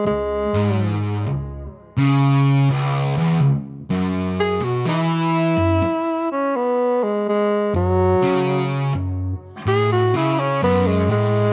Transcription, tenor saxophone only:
X:1
M:4/4
L:1/16
Q:1/4=62
K:F#dor
V:1 name="Tenor saxophone"
G,4 z12 | z2 G F E6 C B,2 G, G,2 | F,4 z4 G F E C B, G, G,2 |]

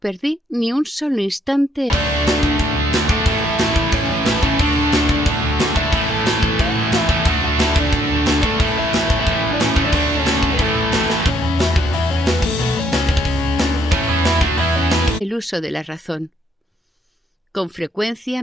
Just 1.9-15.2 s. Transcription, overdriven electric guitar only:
X:1
M:4/4
L:1/16
Q:1/4=180
K:A
V:1 name="Overdriven electric guitar"
[Dd]8 z6 [A,A]2- | [A,A]2 [Ee]2 [Ee]4 [Cc]2 [Cc]2 [B,B]2 [Cc]2 | [Dd]8 z6 [Ee]2- | [Ee]2 [Aa]2 [Aa]4 [Ff]6 [Ee]2 |
[Ff]2 [Ff]2 [Ee]2 [Dd]8 [A,A]2- | [A,A]2 [Ee]2 [Ee]3 [Ee]4 [Dd] [Cc]3 [Dd] | [Dd]3 [Cc]4 [B,B] [A,A]6 z2 | [K:Emix] [Cc]4 [Ee]2 [Ff]2 [Ee]2 [Cc]2 [B,B]2 [A,A]2 |
[A,A]2 [Cc]4 [Cc]8 z2 | [Cc]4 [Ee]2 [Ff]2 [Ee]2 [Cc]2 [B,B]2 [A,A]2 |]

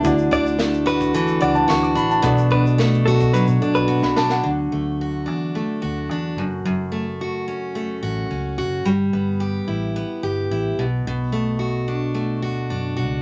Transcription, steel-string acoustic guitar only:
X:1
M:4/4
L:1/8
Q:1/4=109
K:D
V:1 name="Steel-string acoustic guitar"
D, D A, F E, D F D | B,, D A, F F, D F D | D, A, F D A, F D F,, | F,, A, F C A, F C F |
G, B, G E B, G E B,, | B,, A, F D A, F D F |]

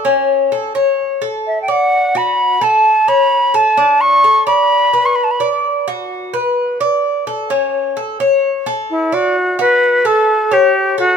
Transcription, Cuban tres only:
X:1
M:4/4
L:1/8
Q:1/4=129
K:Amix
V:1 name="Cuban tres"
C2 A c2 A2 d- | d F2 A2 c2 A | D2 A d2 B2 d- | d F2 B2 d2 A |
C2 A c2 A2 d | z F2 A2 c2 A |]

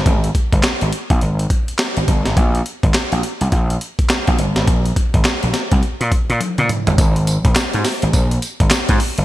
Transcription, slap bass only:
X:1
M:4/4
L:1/16
Q:"Swing 16ths" 1/4=104
K:Ablyd
V:1 name="Slap bass" clef=bass
A,,,2 z G,,, z A,,, z B,,, A,,,2 z3 A,,, G,,, A,,, | B,,,2 z A,,, z B,,, z C,, B,,,2 z3 B,,, G,,, A,,, | B,,,2 z A,,, z B,,, z C,, z B,, z B,, z B,, z G,,, | A,,,3 B,,, z A,, z A,,, B,,,2 z A,,, z A,, z G,,, |]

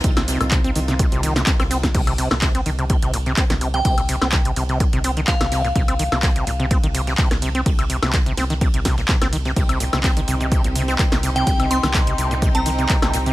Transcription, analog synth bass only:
X:1
M:4/4
L:1/16
Q:"Swing 16ths" 1/4=126
K:Cm
V:1 name="Analog synth bass" clef=bass
C,,3 C,,3 C,,3 C,,3 z C,,3 | C,,3 C,,3 C,,3 C,,3 z C,,3 | C,,3 C,,3 C,,3 C,,3 z C,,3 | C,,3 C,,3 C,,3 C,,3 z C,,3 |
C,,3 C,,3 C,,3 C,,3 z C,,3 | C,,3 C,,3 C,,3 C,,3 z C,,3 | C,,3 C,,3 C,,3 C,,3 z C,,3 |]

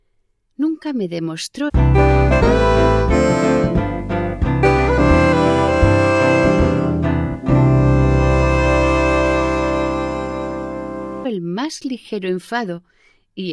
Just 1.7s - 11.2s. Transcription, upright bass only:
X:1
M:4/4
L:1/8
Q:"Swing" 1/4=162
K:C
V:1 name="Upright bass" clef=bass
C,,4 A,,,4 | D,,3 z G,,,4 | C,,4 E,,4 | G,,3 G,, E,,3 z |
C,,8- | C,,8 |]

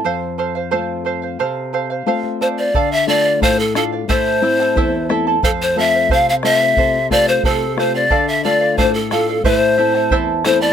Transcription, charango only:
X:1
M:2/4
L:1/16
Q:1/4=90
K:Flyd
V:1 name="Charango"
[Acf]2 [Acf] [cf] [Acf]2 [Acf] [cf] | [Acf]2 [Acf] [cf] [Acf]2 [Acf] [cf] | [Adf]2 [Adf] [df] [Adf]2 [Adf] [df] | [EAcea]2 [EAea] [EAa] [EAcea]2 [EAea] [EAa] |
[Acf]2 [Acf] [cf] [Acf]2 [Acf] [cf] | [Ac]2 [Acf] [cf] [Acf]2 [Acf] [cf] | [Adf]2 [Adf] [df] [Adf]2 [Adf] [df] | [EAcea]2 [EAea] [EAa] [EAcea]2 [EAea] [EAa] |]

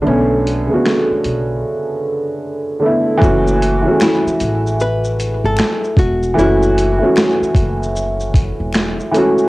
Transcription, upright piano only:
X:1
M:4/4
L:1/16
Q:"Swing 16ths" 1/4=76
K:F#m
V:1 name="Upright piano"
[D,A,B,C]2 z [C,D,A,B,F]6 z4 z [D,A,B,E]2 | [E,A,CF]2 z [E,G,A,CF]6 z6 z | [E,A,CF]2 z [E,A,CF]6 z4 z [E,A,CF]2 |]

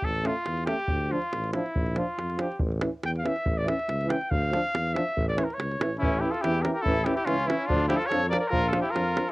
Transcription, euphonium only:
X:1
M:2/4
L:1/8
Q:1/4=142
K:none
V:1 name="Euphonium" clef=bass
z A, z A, | z F, z F, | z F, z F, | z E, z E, |
z E, z E, | z F, z F, | z E, z E, | E, E, E, E, |
E, E, E, E, | F, F, F, F, | F, F, F, F, |]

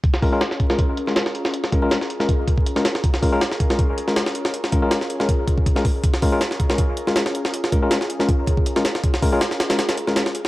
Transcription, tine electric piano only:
X:1
M:4/4
L:1/16
Q:"Swing 16ths" 1/4=160
K:Bbm
V:1 name="Tine electric piano"
z2 [A,DFB] [A,DFB] z3 [A,DFB] z3 [A,DFB]2 z3 | z2 [A,DFB] [A,DFB]2 z2 [A,DFB] z4 z [A,DFB] z2 | z2 [A,DFB] [A,DFB] z3 [A,DFB] z3 [A,DFB]2 z3 | z2 [A,DFB] [A,DFB]2 z2 [A,DFB] z4 z [A,DFB] z2 |
z2 [A,DFB] [A,DFB] z3 [A,DFB] z3 [A,DFB]2 z3 | z2 [A,DFB] [A,DFB]2 z2 [A,DFB] z4 z [A,DFB] z2 | z2 [A,DFB] [A,DFB] z3 [A,DFB] z3 [A,DFB]2 z3 |]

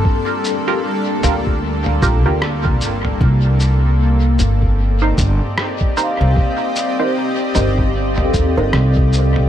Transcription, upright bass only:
X:1
M:4/4
L:1/16
Q:"Swing 16ths" 1/4=76
K:Cdor
V:1 name="Upright bass" clef=bass
z6 D,,4 B,,, D,,3 G,,,2 | C,,6 G,,,4 G,,, z4 C,, | z6 G,,,4 E,, G,,, C,,4 |]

